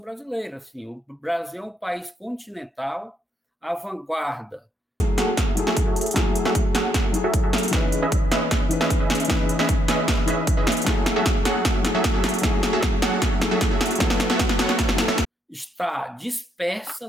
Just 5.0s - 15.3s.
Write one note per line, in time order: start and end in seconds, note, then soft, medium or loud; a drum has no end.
5.00 5.54 F#3 medium
5.00 5.54 A3 medium
5.00 5.55 E4 medium
5.00 5.56 G#4 loud
5.18 5.35 F#3 medium
5.18 5.35 F#4 medium
5.18 5.35 G#4 medium
5.18 5.35 A4 medium
5.18 5.35 F#5 medium
5.18 snare soft
5.18 closed hi-hat medium
5.37 5.50 F#3 medium
5.37 5.50 F#4 medium
5.37 5.50 G#4 medium
5.37 5.50 A4 medium
5.37 5.50 E5 medium
5.37 kick loud
5.37 snare soft
5.37 closed hi-hat medium
5.55 6.12 F#3 medium
5.55 6.13 A3 medium
5.55 6.14 E4 medium
5.55 closed hi-hat medium
5.59 6.15 G#4 medium
5.67 5.84 F#3 medium
5.67 5.84 F#4 medium
5.67 5.84 G#4 medium
5.67 5.84 A4 medium
5.67 5.84 E5 medium
5.67 snare soft
5.77 kick medium
5.77 closed hi-hat medium
5.87 6.14 F#3 medium
5.87 6.14 F#4 medium
5.87 6.14 G#4 medium
5.87 6.14 A4 medium
5.87 6.14 E5 medium
5.96 closed hi-hat soft
6.01 closed hi-hat medium
6.06 closed hi-hat soft
6.11 7.10 F#3 medium
6.11 closed hi-hat medium
6.15 6.43 F#3 medium
6.15 7.11 A3 medium
6.15 7.12 E4 medium
6.15 6.43 F#4 medium
6.15 6.43 G#4 medium
6.15 7.13 G#4 loud
6.15 6.43 A4 medium
6.15 6.43 E5 medium
6.15 kick loud
6.15 snare medium
6.15 closed hi-hat medium
6.35 closed hi-hat medium
6.45 6.58 F#3 medium
6.45 6.58 F#4 medium
6.45 6.58 G#4 medium
6.45 6.58 A4 medium
6.45 6.58 E5 loud
6.45 snare soft
6.55 kick loud
6.55 closed hi-hat medium
6.75 6.92 F#3 medium
6.75 6.92 F#4 medium
6.75 6.92 G#4 medium
6.75 6.92 A4 medium
6.75 6.92 F#5 medium
6.75 snare medium
6.75 closed hi-hat medium
6.94 7.07 F#3 medium
6.94 7.07 F#4 medium
6.94 7.07 G#4 medium
6.94 7.07 A4 medium
6.94 7.07 E5 medium
6.94 kick loud
6.94 snare medium
6.94 closed hi-hat medium
7.12 7.69 F#3 medium
7.12 7.70 A3 medium
7.12 7.71 E4 medium
7.12 closed hi-hat medium
7.16 7.71 G#4 medium
7.24 7.41 F#3 medium
7.24 7.41 F#4 medium
7.24 7.41 G#4 medium
7.24 7.41 A4 medium
7.24 7.41 E5 medium
7.34 kick medium
7.34 closed hi-hat medium
7.44 7.70 F#3 medium
7.44 7.71 F#4 medium
7.44 7.70 G#4 medium
7.44 7.70 A4 medium
7.44 7.70 E5 medium
7.53 snare medium
7.53 closed hi-hat soft
7.58 closed hi-hat medium
7.63 closed hi-hat soft
7.68 8.67 E3 medium
7.68 closed hi-hat medium
7.72 8.68 C#4 medium
7.72 8.00 C#4 medium
7.72 8.69 D#4 medium
7.72 8.00 G#4 medium
7.72 8.00 B4 medium
7.72 8.70 B4 loud
7.72 8.00 D#5 medium
7.72 8.00 E5 medium
7.72 kick loud
7.72 snare medium
7.72 closed hi-hat medium
7.92 closed hi-hat medium
8.02 8.15 C#4 medium
8.02 8.15 G#4 medium
8.02 8.15 B4 medium
8.02 8.15 D#5 medium
8.02 8.15 E5 loud
8.12 kick loud
8.12 closed hi-hat medium
8.32 8.49 C#4 medium
8.32 8.49 G#4 medium
8.32 8.49 B4 medium
8.32 8.49 D#5 medium
8.32 8.49 E5 loud
8.32 snare medium
8.32 closed hi-hat medium
8.51 8.64 C#4 medium
8.51 8.64 G#4 medium
8.51 8.64 B4 medium
8.51 8.64 D#5 medium
8.51 8.64 E5 medium
8.51 kick loud
8.51 snare medium
8.51 closed hi-hat medium
8.69 9.26 E3 medium
8.69 9.27 C#4 medium
8.69 9.28 D#4 medium
8.69 9.28 B4 medium
8.69 closed hi-hat medium
8.81 8.98 C#4 medium
8.81 8.98 G#4 medium
8.81 8.98 B4 medium
8.81 8.98 D#5 medium
8.81 8.98 E5 medium
8.81 snare medium
8.90 kick medium
8.90 closed hi-hat medium
9.00 9.27 C#4 medium
9.00 9.27 G#4 medium
9.00 9.27 B4 medium
9.00 9.27 D#5 medium
9.00 9.27 E5 medium
9.10 snare medium
9.10 closed hi-hat soft
9.15 closed hi-hat medium
9.20 closed hi-hat soft
9.25 10.24 E3 medium
9.25 closed hi-hat medium
9.29 10.25 C#4 medium
9.29 9.57 C#4 medium
9.29 10.26 D#4 medium
9.29 9.57 G#4 medium
9.29 9.57 B4 medium
9.29 10.26 B4 loud
9.29 9.57 D#5 medium
9.29 9.57 E5 loud
9.29 kick loud
9.29 snare medium
9.29 closed hi-hat medium
9.49 closed hi-hat medium
9.59 9.72 C#4 medium
9.59 9.72 G#4 medium
9.59 9.72 B4 medium
9.59 9.72 D#5 medium
9.59 9.72 E5 loud
9.59 snare medium
9.69 kick loud
9.69 closed hi-hat medium
9.88 10.06 C#4 medium
9.88 10.06 G#4 medium
9.88 10.06 B4 medium
9.88 10.06 D#5 medium
9.88 10.06 E5 medium
9.88 snare medium
9.88 closed hi-hat medium
10.08 10.21 C#4 medium
10.08 10.21 G#4 medium
10.08 10.21 B4 medium
10.08 10.21 D#5 medium
10.08 10.21 E5 medium
10.08 kick loud
10.08 snare medium
10.08 closed hi-hat medium
10.26 10.83 E3 medium
10.26 10.84 C#4 medium
10.26 10.40 C#4 medium
10.26 10.85 D#4 medium
10.26 10.40 G#4 medium
10.26 10.40 B4 medium
10.26 10.85 B4 medium
10.26 10.40 D#5 medium
10.26 10.40 E5 medium
10.26 closed hi-hat medium
10.47 kick loud
10.47 closed hi-hat medium
10.57 10.77 C#4 medium
10.57 10.77 G#4 medium
10.57 10.77 B4 medium
10.57 10.77 D#5 medium
10.57 10.77 E5 medium
10.67 snare medium
10.67 closed hi-hat soft
10.72 closed hi-hat medium
10.77 closed hi-hat soft
10.82 11.81 F#3 medium
10.82 closed hi-hat medium
10.86 11.14 F#3 medium
10.86 11.82 A3 medium
10.86 11.83 E4 medium
10.86 11.14 F#4 medium
10.86 11.14 G#4 medium
10.86 11.83 G#4 loud
10.86 11.14 A4 medium
10.86 11.14 E5 medium
10.86 kick loud
10.86 snare medium
10.86 closed hi-hat medium
10.86 riser medium
11.06 snare medium
11.06 closed hi-hat medium
11.16 11.29 F#3 loud
11.16 11.29 F#4 medium
11.16 11.29 G#4 medium
11.16 11.29 A4 medium
11.16 11.29 E5 loud
11.26 kick loud
11.26 snare medium
11.26 closed hi-hat medium
11.45 11.63 F#3 medium
11.45 11.63 F#4 medium
11.45 11.63 G#4 medium
11.45 11.63 A4 medium
11.45 11.63 F#5 medium
11.45 snare medium
11.45 closed hi-hat medium
11.65 11.78 F#3 medium
11.65 11.78 F#4 medium
11.65 11.78 G#4 medium
11.65 11.78 A4 medium
11.65 11.78 E5 medium
11.65 kick loud
11.65 snare medium
11.65 closed hi-hat medium
11.83 12.40 F#3 medium
11.83 12.41 A3 medium
11.83 12.41 E4 medium
11.83 snare medium
11.83 closed hi-hat medium
11.87 12.42 G#4 medium
11.95 12.12 F#3 medium
11.95 12.12 F#4 medium
11.95 12.12 G#4 medium
11.95 12.12 A4 medium
11.95 12.12 E5 medium
12.04 kick loud
12.04 snare medium
12.04 closed hi-hat medium
12.14 12.41 F#3 medium
12.14 12.41 F#4 medium
12.14 12.41 G#4 medium
12.14 12.41 A4 medium
12.14 12.41 E5 medium
12.24 snare medium
12.24 closed hi-hat soft
12.29 closed hi-hat medium
12.34 closed hi-hat soft
12.39 13.38 F#3 medium
12.39 closed hi-hat medium
12.43 12.71 F#3 medium
12.43 13.39 A3 medium
12.43 13.39 E4 medium
12.43 12.71 F#4 medium
12.43 12.71 G#4 medium
12.43 13.40 G#4 loud
12.43 12.71 A4 medium
12.43 12.71 E5 loud
12.43 kick loud
12.43 snare medium
12.43 closed hi-hat medium
12.63 snare medium
12.63 closed hi-hat medium
12.73 12.85 F#3 medium
12.73 12.85 F#4 medium
12.73 12.85 G#4 medium
12.73 12.85 A4 medium
12.73 12.85 E5 loud
12.83 kick loud
12.83 snare medium
12.83 closed hi-hat medium
13.02 13.19 F#3 medium
13.02 13.19 F#4 medium
13.02 13.19 G#4 medium
13.02 13.19 A4 medium
13.02 13.19 F#5 medium
13.02 snare medium
13.02 closed hi-hat medium
13.22 13.34 F#3 medium
13.22 13.34 F#4 medium
13.22 13.34 G#4 medium
13.22 13.34 A4 medium
13.22 13.34 E5 medium
13.22 kick loud
13.22 snare medium
13.22 closed hi-hat medium
13.39 13.97 F#3 medium
13.39 13.98 A3 medium
13.39 13.98 E4 medium
13.39 snare medium
13.39 closed hi-hat medium
13.43 13.99 G#4 medium
13.51 13.69 F#3 medium
13.51 13.69 F#4 medium
13.51 13.69 G#4 medium
13.51 13.69 A4 medium
13.51 13.69 E5 medium
13.61 kick loud
13.61 snare medium
13.61 closed hi-hat medium
13.71 13.98 F#3 medium
13.71 13.98 F#4 medium
13.71 13.98 G#4 medium
13.71 13.98 A4 medium
13.71 13.98 E5 medium
13.81 snare medium
13.81 closed hi-hat soft
13.86 closed hi-hat medium
13.91 closed hi-hat medium
13.95 14.95 F#3 medium
13.95 closed hi-hat medium
14.00 14.96 B3 medium
14.00 14.27 B3 medium
14.00 14.96 E4 medium
14.00 14.27 F#4 medium
14.00 14.27 A4 medium
14.00 14.97 A4 loud
14.00 14.27 C#5 medium
14.00 14.27 E5 loud
14.00 kick loud
14.00 snare medium
14.00 closed hi-hat medium
14.10 snare medium
14.20 snare medium
14.20 closed hi-hat medium
14.30 14.42 B3 medium
14.30 14.42 F#4 medium
14.30 14.42 A4 medium
14.30 14.42 C#5 medium
14.30 14.42 E5 loud
14.30 snare medium
14.39 kick loud
14.39 snare medium
14.39 closed hi-hat medium
14.49 snare medium
14.59 14.76 B3 medium
14.59 14.76 F#4 medium
14.59 14.76 A4 medium
14.59 14.76 C#5 medium
14.59 14.76 F#5 medium
14.59 snare medium
14.59 closed hi-hat medium
14.69 snare medium
14.79 14.91 B3 medium
14.79 14.91 E5 medium
14.79 kick loud
14.79 snare loud
14.79 closed hi-hat medium
14.89 snare medium
14.96 15.25 F#3 medium
14.96 15.25 B3 medium
14.96 15.25 E4 medium
14.96 snare loud
14.96 closed hi-hat medium
15.00 15.25 A4 medium
15.08 15.25 B3 medium
15.08 15.25 F#4 medium
15.08 15.25 A4 medium
15.08 15.25 C#5 medium
15.08 15.25 E5 medium
15.08 snare medium
15.18 kick loud
15.18 snare loud
15.18 closed hi-hat medium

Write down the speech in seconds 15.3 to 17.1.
está dispersa